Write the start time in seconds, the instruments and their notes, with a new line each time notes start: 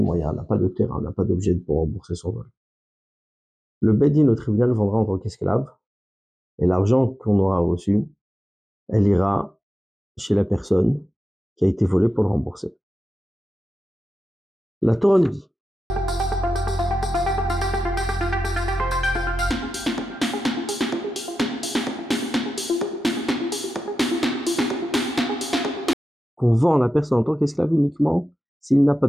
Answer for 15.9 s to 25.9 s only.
Already playing: detuned saw bass F1
15.96 synth arpeggio sound G4, cross-stick
16.08 synth arpeggio sound F4, tambourine
16.19 synth arpeggio sound G4, tambourine
16.32 synth arpeggio sound G4, cross-stick, tambourine
16.43 synth arpeggio sound F4
16.55 synth arpeggio sound G4, tambourine
16.67 synth arpeggio sound G4, cross-stick, tambourine
16.79 synth arpeggio sound F4, tambourine
16.91 synth arpeggio sound G4
17.03 synth arpeggio sound G4, cross-stick, tambourine
17.14 synth arpeggio sound F4, tambourine
17.26 synth arpeggio sound G4, tambourine
17.38 synth arpeggio sound G4, cross-stick
17.50 synth arpeggio sound F4, tambourine
17.61 synth arpeggio sound G4, tambourine
17.74 synth arpeggio sound G4, cross-stick, tambourine
17.85 synth arpeggio sound F4
17.97 synth arpeggio sound G4, tambourine
18.09 synth arpeggio sound G4, cross-stick, tambourine
18.21 synth arpeggio sound F4, tambourine
18.33 synth arpeggio sound G4
18.44 synth arpeggio sound G4, cross-stick, tambourine
18.56 synth arpeggio sound F4, tambourine
18.68 synth arpeggio sound G4, tambourine
18.80 synth arpeggio sound C5, cross-stick
18.91 synth arpeggio sound C5, tambourine
19.03 synth arpeggio sound G5, tambourine
19.15 synth arpeggio sound F4, cross-stick, tambourine
19.27 synth arpeggio sound F4
19.39 synth arpeggio sound F5, tambourine
19.51 synth arpeggio sound F4, kick, snare
19.63 synth arpeggio sound G#4
19.74 synth arpeggio sound G4, open hi-hat
19.86 synth arpeggio sound F4, snare
19.98 synth arpeggio sound G#4, kick
20.10 synth arpeggio sound G4
20.21 synth arpeggio sound F4, snare, open hi-hat
20.33 synth arpeggio sound G#4
20.45 synth arpeggio sound G4, kick, snare
20.57 synth arpeggio sound F4
20.69 synth arpeggio sound G#4, open hi-hat
20.81 synth arpeggio sound G4, snare
20.92 synth arpeggio sound F4, kick
21.04 synth arpeggio sound G#4
21.16 synth arpeggio sound G4, open hi-hat
21.28 synth arpeggio sound F4
21.40 synth arpeggio sound G#4, kick, snare
21.52 synth arpeggio sound G4
21.63 synth arpeggio sound F4, open hi-hat
21.75 synth arpeggio sound G#4, snare
21.87 synth arpeggio sound G4, kick
21.99 synth arpeggio sound F4
22.10 synth arpeggio sound G#4, snare, open hi-hat
22.22 synth arpeggio sound G4
22.34 synth arpeggio sound F4, kick, snare
22.46 synth arpeggio sound G#4
22.58 synth arpeggio sound G4, open hi-hat
22.70 synth arpeggio sound F4
22.81 synth arpeggio sound G#4, kick
22.93 synth arpeggio sound G4
23.05 synth arpeggio sound F4, snare, open hi-hat
23.17 synth arpeggio sound G#4
23.28 synth arpeggio sound G4, kick, snare
23.40 synth arpeggio sound F4
23.52 synth arpeggio sound G#4, open hi-hat
23.64 synth arpeggio sound G4
23.76 synth arpeggio sound F4, kick
23.88 synth arpeggio sound G#4
23.99 synth arpeggio sound G4, snare, open hi-hat
24.11 synth arpeggio sound F4
24.23 synth arpeggio sound G#4, kick, snare
24.35 synth arpeggio sound G4
24.47 synth arpeggio sound F4, open hi-hat
24.59 synth arpeggio sound G#4, snare
24.70 synth arpeggio sound G4, kick
24.82 synth arpeggio sound F4
24.94 synth arpeggio sound G#4, snare, open hi-hat
25.06 synth arpeggio sound G4
25.17 synth arpeggio sound F4, kick, snare
25.29 synth arpeggio sound G#4
25.41 synth arpeggio sound G4, open hi-hat
25.53 synth arpeggio sound F4, snare
25.65 synth arpeggio sound G#4, kick
25.77 synth arpeggio sound G4
25.88 synth arpeggio sound F4, snare, open hi-hat